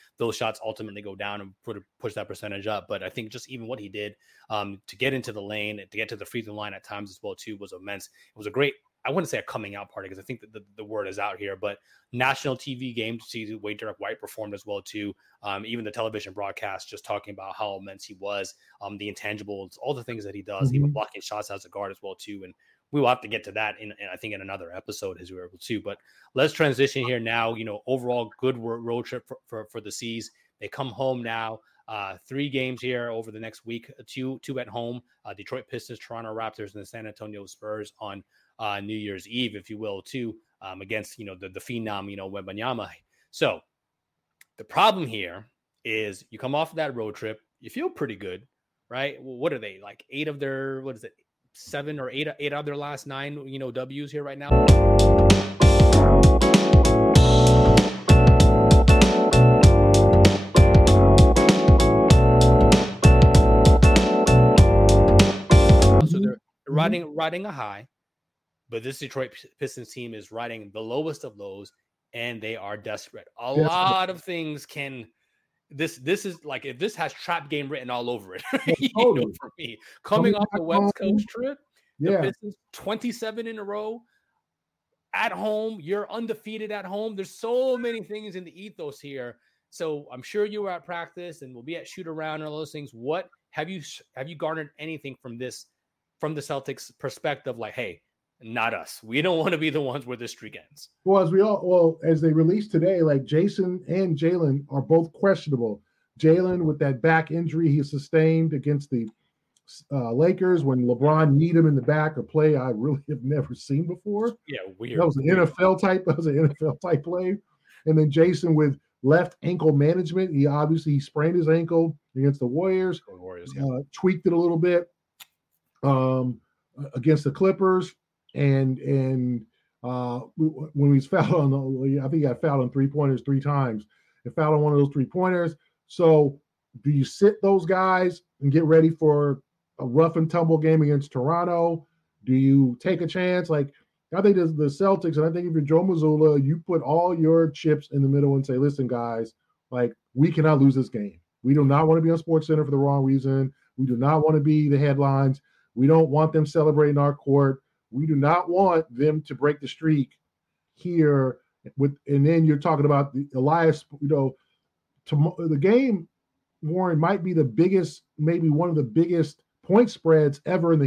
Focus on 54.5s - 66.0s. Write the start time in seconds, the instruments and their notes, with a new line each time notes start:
Already playing: tonewheel organ F#3 A3 B3 D4 A4
54.67 upright bass G1, tonewheel organ F3 G3 A#3 D4 G4, kick, closed hi-hat
54.99 closed hi-hat
55.18 upright bass F#1
55.30 snare, closed hi-hat
55.60 upright bass G1, tonewheel organ F3 G3 A#3 D4 G4, kick, open hi-hat
55.80 kick
55.91 upright bass F#1, tonewheel organ E3 F#3 A3 C#4 F#4, closed hi-hat
56.23 kick, closed hi-hat
56.41 tonewheel organ E3 F#3 A3 C#4 F#4, snare, closed hi-hat
56.54 snare, closed hi-hat
56.73 kick
56.83 upright bass A1, tonewheel organ E3 F#3 A3 C#4 F#4, closed hi-hat
57.14 upright bass B1, tonewheel organ F#3 A3 B3 D4 A4, kick, closed hi-hat, crash
57.47 closed hi-hat
57.66 upright bass A1
57.77 snare, closed hi-hat
58.08 upright bass B1, tonewheel organ F#3 A3 B3 D4 A4, kick, closed hi-hat
58.27 kick
58.40 upright bass A1, kick, closed hi-hat
58.71 kick, closed hi-hat
58.88 tonewheel organ F#3 A3 B3 D4 A4, kick, closed hi-hat
59.02 snare, closed hi-hat
59.31 upright bass B1, tonewheel organ F#3 A3 B3 D4 A4, closed hi-hat
59.62 upright bass G1, tonewheel organ F3 G3 A#3 D4 G4, kick, closed hi-hat
59.94 closed hi-hat
60.13 upright bass F#1
60.25 snare, closed hi-hat
60.55 upright bass G1, tonewheel organ F3 G3 A#3 D4 G4, kick, closed hi-hat
60.75 kick
60.86 upright bass F#1, tonewheel organ E3 F#3 A3 C#4 F#4, closed hi-hat
61.18 kick, closed hi-hat
61.36 tonewheel organ E3 F#3 A3 C#4 F#4, snare, closed hi-hat
61.49 snare, closed hi-hat
61.68 kick
61.78 upright bass A1, tonewheel organ E3 F#3 A3 C#4 F#4, closed hi-hat
62.08 upright bass B1, tonewheel organ F#3 A3 B3 D4 A4, kick, closed hi-hat
62.41 closed hi-hat
62.61 upright bass A1
62.72 snare, closed hi-hat
63.02 upright bass B1, tonewheel organ F#3 A3 B3 D4 A4, kick, closed hi-hat
63.22 kick
63.35 upright bass A1, kick, closed hi-hat
63.65 kick, closed hi-hat
63.83 tonewheel organ F#3 A3 B3 D4 A4, kick, closed hi-hat
63.96 snare, closed hi-hat
64.26 upright bass B1, tonewheel organ F#3 A3 B3 D4 A4, closed hi-hat
64.56 upright bass G1, tonewheel organ F3 G3 A#3 D4 G4, kick, closed hi-hat
64.89 closed hi-hat
65.08 upright bass F#1
65.19 snare, closed hi-hat
65.50 upright bass G1, tonewheel organ F3 G3 A#3 D4 G4, kick, open hi-hat
65.69 kick
65.80 upright bass F#1, tonewheel organ E3 F#3 A3 C#4 F#4, closed hi-hat